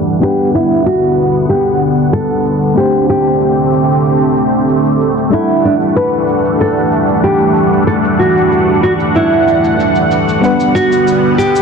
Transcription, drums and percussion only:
0.06 cabasa soft
0.22 cabasa medium
0.38 cabasa soft
0.54 cabasa medium
0.70 cabasa soft
0.86 cabasa medium
1.18 cabasa medium
1.35 cabasa soft
1.50 cabasa medium
1.82 cabasa medium
1.99 cabasa soft
2.14 cabasa medium
2.30 cabasa soft
2.46 cabasa medium
2.62 cabasa soft
2.78 cabasa medium
2.93 cabasa soft
3.09 cabasa medium
3.26 cabasa soft
3.41 cabasa medium
3.73 cabasa medium
3.89 cabasa soft
4.05 cabasa medium
4.37 cabasa medium
4.52 cabasa soft
4.68 cabasa medium
4.85 cabasa soft
5.01 cabasa medium
5.17 cabasa soft
5.34 cabasa medium
5.49 cabasa soft
5.64 cabasa medium
5.81 cabasa soft
5.97 cabasa medium
6.28 cabasa medium
6.45 cabasa soft
6.60 cabasa medium
6.92 cabasa medium
7.09 cabasa soft
7.24 cabasa medium
7.40 cabasa soft
7.56 cabasa medium
7.73 cabasa soft
7.89 cabasa medium
8.04 cabasa soft
8.21 cabasa medium
8.37 cabasa soft
8.52 cabasa soft
8.84 cabasa medium
9.00 cabasa soft
9.16 cabasa medium
9.48 cabasa medium
9.64 cabasa soft
9.80 cabasa soft
9.96 cabasa soft
10.12 cabasa medium
10.29 cabasa soft
10.44 cabasa medium
10.60 cabasa soft
10.76 cabasa medium
10.92 cabasa soft
11.08 cabasa soft
11.40 cabasa medium
11.56 cabasa soft

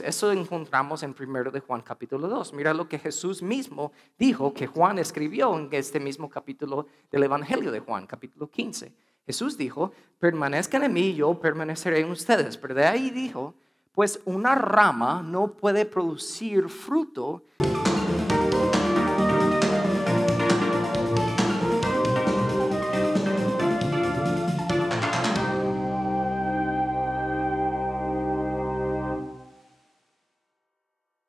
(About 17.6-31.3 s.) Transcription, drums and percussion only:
17.64 kick medium
17.64 closed hi-hat medium
17.75 closed hi-hat medium
17.86 snare loud
17.86 clap loud
17.97 closed hi-hat soft
18.08 open hi-hat medium
18.18 closed hi-hat medium
18.30 kick loud
18.30 closed hi-hat medium
18.41 closed hi-hat medium
18.52 kick medium
18.52 closed hi-hat medium
18.63 closed hi-hat soft
18.74 snare loud
18.74 clap medium
18.85 closed hi-hat soft
18.96 closed hi-hat medium
19.07 closed hi-hat medium
19.18 closed hi-hat medium
19.29 closed hi-hat medium
19.40 closed hi-hat medium
19.51 closed hi-hat medium
19.62 snare loud
19.62 clap loud
19.73 closed hi-hat soft
19.84 open hi-hat medium
19.95 closed hi-hat medium
20.06 closed hi-hat medium
20.17 closed hi-hat medium
20.28 kick medium
20.28 closed hi-hat medium
20.39 closed hi-hat soft
20.50 snare loud
20.50 clap loud
20.61 closed hi-hat soft
20.72 closed hi-hat medium
20.84 closed hi-hat medium
20.95 kick loud
20.95 closed hi-hat medium
21.06 closed hi-hat medium
21.16 kick medium
21.16 closed hi-hat medium
21.28 closed hi-hat medium
21.39 snare loud
21.39 clap medium
21.50 closed hi-hat medium
21.61 open hi-hat medium
21.71 closed hi-hat medium
21.83 kick loud
21.83 closed hi-hat medium
21.94 closed hi-hat medium
22.05 kick medium
22.05 closed hi-hat medium
22.16 closed hi-hat soft
22.27 snare loud
22.38 closed hi-hat soft
22.49 closed hi-hat medium
22.60 closed hi-hat medium
22.71 closed hi-hat medium
22.82 closed hi-hat soft
22.93 closed hi-hat medium
23.04 closed hi-hat soft
23.15 snare loud
23.26 closed hi-hat soft
23.37 closed hi-hat medium
23.48 closed hi-hat soft
23.59 closed hi-hat medium
23.70 closed hi-hat medium
23.81 kick medium
23.81 closed hi-hat medium
23.92 closed hi-hat soft
24.03 closed hi-hat medium
24.14 closed hi-hat soft
24.25 closed hi-hat medium
24.37 closed hi-hat medium
24.47 closed hi-hat medium
24.59 closed hi-hat soft
24.69 kick medium
24.69 closed hi-hat medium
24.81 closed hi-hat soft
24.92 clap medium
25.03 clap medium
25.14 clap medium
25.25 clap medium
25.36 kick loud
25.36 ride medium

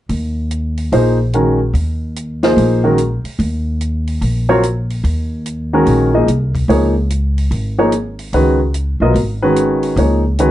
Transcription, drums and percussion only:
0.09 open hi-hat soft
0.51 closed hi-hat soft
0.77 open hi-hat soft
0.92 open hi-hat soft
1.33 closed hi-hat soft
1.75 open hi-hat soft
2.16 closed hi-hat soft
2.43 snare soft
2.43 open hi-hat soft
2.58 open hi-hat soft
2.98 closed hi-hat soft
3.25 open hi-hat soft
3.39 open hi-hat soft
3.81 closed hi-hat soft
4.07 open hi-hat soft
4.22 open hi-hat soft
4.63 closed hi-hat soft
4.90 open hi-hat soft
5.05 open hi-hat soft
5.46 closed hi-hat soft
5.87 open hi-hat soft
6.28 closed hi-hat soft
6.55 kick medium
6.55 open hi-hat soft
6.70 open hi-hat soft
7.10 closed hi-hat soft
7.38 open hi-hat soft
7.52 open hi-hat soft
7.92 closed hi-hat soft
8.19 open hi-hat soft
8.33 open hi-hat soft
8.74 closed hi-hat soft
9.15 open hi-hat soft
9.56 closed hi-hat medium
9.83 open hi-hat soft
9.97 open hi-hat soft
10.39 closed hi-hat soft

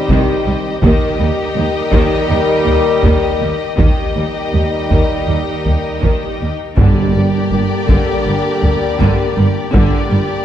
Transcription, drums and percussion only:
0.09 taiko medium
0.82 taiko loud
1.92 taiko medium
2.66 taiko low medium
3.03 taiko medium
3.78 taiko medium
4.90 taiko medium
5.66 taiko low soft
6.03 taiko medium
6.77 taiko loud
7.89 taiko medium
8.63 taiko low medium
9.00 taiko medium
9.74 taiko loud

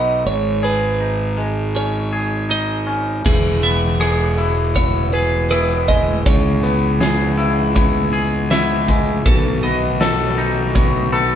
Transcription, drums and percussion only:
3.26 kick loud
3.26 crash medium
3.64 closed hi-hat soft
4.01 cross-stick medium
4.01 closed hi-hat medium
4.38 closed hi-hat soft
4.76 kick medium
4.76 closed hi-hat medium
5.13 closed hi-hat medium
5.51 cross-stick medium
5.51 closed hi-hat medium
5.89 kick medium
5.89 closed hi-hat medium
6.26 kick loud
6.26 closed hi-hat medium
6.64 closed hi-hat medium
7.01 snare medium
7.01 closed hi-hat medium
7.38 closed hi-hat medium
7.76 kick medium
7.76 closed hi-hat medium
8.14 closed hi-hat soft
8.51 snare medium
8.51 closed hi-hat medium
8.88 kick medium
8.88 closed hi-hat soft
9.26 kick loud
9.26 closed hi-hat medium
9.64 closed hi-hat medium
10.01 snare medium
10.01 closed hi-hat medium
10.39 closed hi-hat soft
10.76 kick medium
10.76 closed hi-hat medium
11.13 closed hi-hat soft

